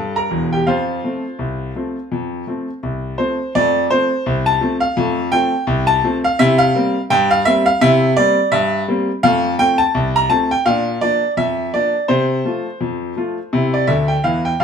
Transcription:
Already playing: G2 A4 A5
0.16 A#4 A#5
0.31 E1 E2
0.53 G4 G5
0.67 F2 F4 C5 F5
1.04 F3 A3 C4
1.39 C2
1.76 F3 A3 C4
2.12 F2
2.47 F3 A3 C4
2.83 C2
3.18 F3 A3 C4 C5
3.55 F2 A3 D5
3.90 F3 A3 C4 C5
4.26 C2
4.46 A5
4.61 F3 A3 C4
4.80 F5
4.97 F2 A3
5.32 F3 A3 C4 G5
5.67 C2
5.87 A5
6.04 F3 A3 C4
6.24 F5
6.39 C3 E4 E5
6.58 F5
6.74 G3 A#3 C4
7.10 G2 G5
7.31 F5
7.45 G3 A#3 C4 E5
7.66 F5
7.81 C3 E4 E5
8.16 G3 A#3 C4 D5
8.52 G2 E5
8.88 G3 A#3 C4
9.23 F2 A3 F5
9.59 F3 A3 C4 G5
9.78 A5
9.95 C2
10.16 A#5
10.30 F3 A3 C4 A5
10.51 G5
10.66 A#2 D4 F5
11.01 F3 A#3 D4 D5
11.37 F2 E5
11.74 F3 A#3 D4 D5
12.08 C3 C5
12.45 F3 A3 F4
12.81 F2
13.16 F3 A3 F4
13.53 C3 E4
13.74 D5
13.87 D2 D3 E5
14.08 G5
14.24 E2 E3 F5
14.45 G5
14.60 G2 G3 F5

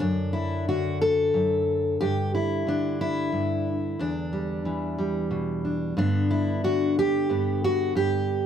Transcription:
Already playing: D3
0.00 F#2 D4
0.33 E4
0.69 D3 F#4
1.02 A4
1.34 F#2
2.01 G2 G4
2.35 E4
2.67 D3 D4
3.01 E4
3.32 G2
3.99 E2 D4
4.33 G3
4.65 E3
4.98 G3
5.31 B2
5.65 D4
5.97 G2 D3 B3 D4
6.31 E4
6.64 D3 F#4
6.99 G4
7.29 G2 B3
7.64 F#4
7.95 G2 G4

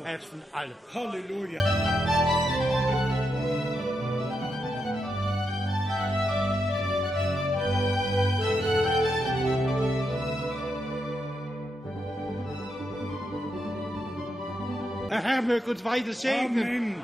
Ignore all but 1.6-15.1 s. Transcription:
1.66 E1 E2 E5 E6
1.86 G5 G6
2.07 D5 A5 A6
2.27 B5 B6
2.49 C2 C3 C5 A5 A6
2.61 G5 G6
2.70 A5 A6
2.90 A4 F#5 F#6
3.12 E5 E6
3.33 D2 D3 B4 E5 E6
3.77 G2 D5 D6
3.98 B2
4.20 C3 E5 E6
4.30 G5 G6
4.41 D3 F#5 F#6
4.52 G5 G6
4.62 C3 A5 A6
4.73 B2 G5 G6
4.83 A2 F#5 F#6
4.94 E5 E6
5.05 G1 G2 D5 D6
5.27 F#5 F#6
5.47 G1 G2 G5 G6
5.69 A5 A6
5.89 G1 G2 E5 G5 G6
5.99 F#5 F#6
6.10 E5 E6
6.30 G1 G2 D5 D6
6.51 E5 E6
6.72 F#1 F#2 D5 D6
6.83 D5 D6
7.04 F#5 F#6
7.14 F#1 F#2 E5 E6
7.36 D5 D6
7.57 G1 G2 B4 G5 G6
7.99 G1 G2 B4
8.41 E1 E2 A4 E5 E6
8.62 F#5 F#6
8.83 G5 G6
9.03 A5 A6
9.24 C2 C3 G4 G5 G6
9.35 F#5 F#6
9.45 E5 E6
9.67 A4 D5 D6
9.78 E5 E6
10.00 D5 D6
10.10 D2 D3 B4 E5 E6
10.54 D5 D6
11.84 G1 G2 D3 G3 D4 B4 G5
11.95 G2 D3 B3
12.05 G1 G2 D3 D4
12.16 G2 D3 B3
12.26 G1 G2 D3 G3
12.37 G2 D3 B3
12.47 G1 G2 D3 D4 E6
12.58 G2 D3 G3
12.68 D6
12.79 G2 D3 D4
12.90 G1 G2 D3 G3 D6
13.01 G2 D3 B3
13.11 G1 G2 D3 D4 C6
13.22 G2 D3 G3
13.31 G1 G2 D3 B3 B5
13.43 G2 D3 D4
13.53 F#1 F#2 F#3 D5 A5
13.64 F#2 F#3 A3
13.74 F#1 F#2 F#3 D4 B5
13.85 F#2 F#3 A3
13.95 F#1 F#2 F#3 A5
14.06 F#2 F#3 A3
14.16 F#1 F#2 F#3 D4 C6
14.27 F#2 F#3
14.37 G4 B5
14.48 G2 B3 D4
14.58 G1 G2 G3 B3 B5
14.69 G2 B3 A5
14.79 G1 G2 B3 D4 G5
14.90 G2 G3 B3 B5
15.00 G1 G2 B3

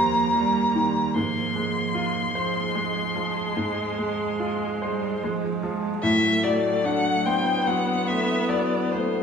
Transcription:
Already playing: D#2 F3 G3 A#3 G4 C5 A#5
0.35 G3
0.74 D#3 G3
1.14 G#2 F3 C6
1.56 G#3
1.95 F4
2.34 F3 G#3 C5
2.75 G#3
3.16 F3
3.55 G#2 G#3
3.98 G#3
4.40 F4
4.82 G3 C5
5.22 F3 G#3
5.62 F3 G#3
6.03 A2 F#3 A3 E5
6.44 F#3 D5
6.84 D4 F#5
7.25 B3 C5 G5
7.67 F#3 F#5
8.07 A3 E5
8.48 F#3 D5
8.92 A3 C5

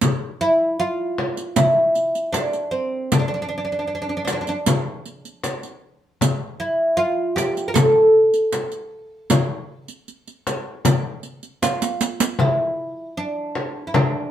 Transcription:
0.01 riq, frame drum
0.41 E4
0.80 F4
1.18 frame drum
1.37 riq
1.56 E4, riq, frame drum
1.95 riq
2.15 riq
2.33 D4, riq, frame drum
2.53 riq
2.71 C4
3.12 D4, riq, frame drum
3.19 D4
3.28 D4
3.34 D4
3.42 D4
3.49 D4
3.58 D4
3.65 D4
3.72 D4
3.79 D4
3.87 D4
3.95 D4
4.02 D4
4.09 D4
4.17 D4
4.25 D4, riq, frame drum
4.33 D4
4.41 D4
4.47 D4, riq
4.66 riq, frame drum
5.05 riq
5.25 riq
5.44 riq, frame drum
5.63 riq
6.21 riq, frame drum
6.60 E4
6.97 F4
7.36 G4, riq, frame drum
7.57 riq
7.68 A#4
7.74 A4, riq, frame drum
8.34 riq
8.52 riq, frame drum
8.72 riq
9.30 riq, frame drum
9.88 riq
10.08 riq
10.28 riq
10.47 riq, frame drum
10.85 riq, frame drum
11.23 riq
11.43 riq
11.62 F4, riq, frame drum
11.82 riq
12.01 riq
12.20 riq
12.39 E4, frame drum
13.17 D4
13.55 frame drum
13.87 E4
13.94 D4, frame drum

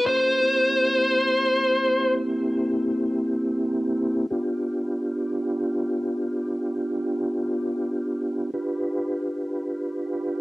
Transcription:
0.05 A#3 C#4 F4 G#4 C5
0.42 A#3 C4 E4 G4
4.30 B3 D4 F4 G4
8.53 D4 F4 G4 B4

